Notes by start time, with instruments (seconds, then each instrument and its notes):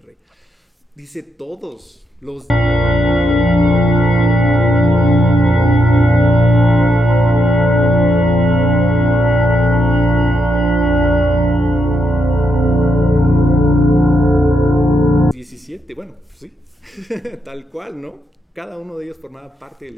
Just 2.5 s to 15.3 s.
Already playing: synth drone A#1 F2 D4
11.12 synth drone A#1 F2 D3, ambient pad A#3
11.73 ambient pad F4
12.17 ambient pad A#4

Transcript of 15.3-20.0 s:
17, bueno, pues sí, tal cual, ¿no? Cada uno de ellos formaba parte del